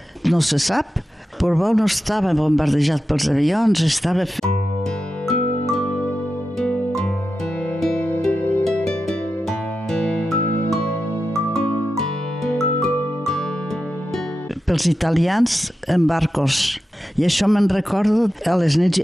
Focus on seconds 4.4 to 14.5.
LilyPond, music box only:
\new Staff \with { instrumentName = "Music box" } { \time 6/8 \key g \major \tempo 4. = 48 b''4 e'''8 d'''4. | c'''2 r4 | a''4 e'''8 cis'''8. d'''16 cis'''8 | b''8. e'''16 d'''8 d'''4 r8 | }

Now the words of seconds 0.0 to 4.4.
no se sap, Portbou no estava bombardejat pels avions, estava